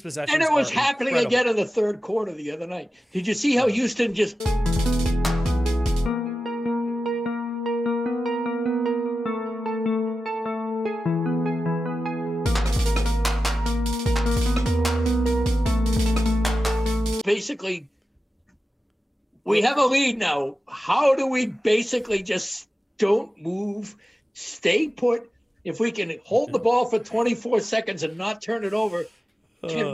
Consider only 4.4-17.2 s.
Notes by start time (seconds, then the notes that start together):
4.45 E1 G#4, closed hi-hat
4.66 E3, closed hi-hat
4.72 E1, closed hi-hat
4.79 closed hi-hat
4.86 B3, closed hi-hat
4.92 closed hi-hat
4.99 closed hi-hat
5.05 E1 G#4, closed hi-hat
5.26 E3, clap, closed hi-hat
5.45 B1 B3, closed hi-hat
5.66 G#4, closed hi-hat
5.86 E1, closed hi-hat
5.96 closed hi-hat
6.06 A#3
6.46 A#4
6.66 A#3
7.06 A#4
7.26 A#3
7.66 A#4
7.86 A#3
8.06 B3
8.26 A#4
8.46 A#3
8.66 B3
8.86 A#4
9.26 A3
9.66 A4
9.86 A3
10.26 A4
10.46 A3
10.85 G#4
11.06 E3
11.26 B3
11.46 G#4
11.66 E3
11.86 B3
12.06 G#4
12.46 G#1 A#3, closed hi-hat
12.56 clap
12.66 cross-stick, closed hi-hat
12.72 G#1, closed hi-hat
12.79 closed hi-hat
12.86 A#4, closed hi-hat
12.96 cross-stick, closed hi-hat
13.05 A#3, closed hi-hat
13.26 clap, closed hi-hat
13.46 A#4, clap, closed hi-hat
13.66 A#3, closed hi-hat
13.86 closed hi-hat
13.92 closed hi-hat
13.99 closed hi-hat
14.06 G#1 A#4, closed hi-hat
14.16 clap
14.26 A#3, closed hi-hat
14.31 closed hi-hat
14.36 G#1, closed hi-hat
14.41 closed hi-hat
14.46 B3, closed hi-hat
14.56 cross-stick
14.66 D#2 A#4, closed hi-hat
14.86 A#3, clap, closed hi-hat
15.06 B1 B3, closed hi-hat
15.26 A#4, closed hi-hat
15.46 G#1, closed hi-hat
15.66 A1 A3, closed hi-hat
15.86 closed hi-hat
15.92 A1, closed hi-hat
15.99 closed hi-hat
16.06 A4, closed hi-hat
16.16 cross-stick, closed hi-hat
16.25 A3, closed hi-hat
16.46 clap, closed hi-hat
16.66 A4, clap, closed hi-hat
16.86 A3, closed hi-hat
17.06 closed hi-hat
17.12 closed hi-hat